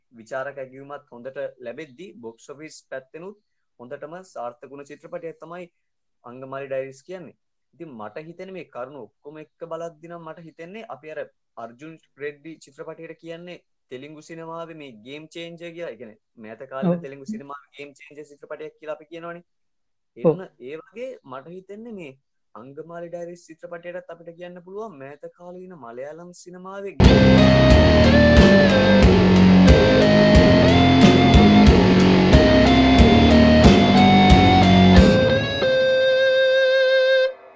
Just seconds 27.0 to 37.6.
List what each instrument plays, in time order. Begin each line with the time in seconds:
27.04 picked electric bass C1, distorted electric guitar C2 G2 C3, lead electric guitar C5, kick, ride
27.38 lead electric guitar D#5, snare, ride
27.70 picked electric bass D#1, distorted electric guitar D#2 A#2 D#3, kick, ride
28.04 lead electric guitar D5, ride
28.37 picked electric bass G1, distorted electric guitar G2 D3 G3, kick, snare, ride
28.69 lead electric guitar C5, ride
29.02 picked electric bass F#1, distorted electric guitar F#2 C#3 F#3, kick, ride
29.36 ride
29.67 picked electric bass G#1, distorted electric guitar G#2 D#3 G#3, lead electric guitar C5, kick, ride
30.01 lead electric guitar D#5, ride
30.35 picked electric bass F1, distorted electric guitar F2 C3 F3, kick, ride
30.64 lead electric guitar F5
30.68 ride
31.01 snare, ride
31.34 picked electric bass G#1, distorted electric guitar G#2 D#3 G#3, kick, ride
31.66 picked electric bass F#1, distorted electric guitar F#2 C#3, kick, ride
31.70 distorted electric guitar F#3
32.00 ride
32.33 picked electric bass C1, distorted electric guitar C2 G2 C3, lead electric guitar D#5, kick, ride
32.66 lead electric guitar F5, ride
32.98 picked electric bass D#1, distorted electric guitar D#2 A#2 D#3, kick, ride
33.31 lead electric guitar D#5, ride
33.64 picked electric bass G1, distorted electric guitar G2 D3 G3, lead electric guitar F5, kick, snare, ride
33.96 lead electric guitar F#5, ride
34.30 picked electric bass F#1, distorted electric guitar F#2 C#3 F#3, kick, ride
34.63 lead electric guitar F5, ride
34.95 lead electric guitar C5, kick, crash
35.29 lead electric guitar C#5
35.63 lead electric guitar C5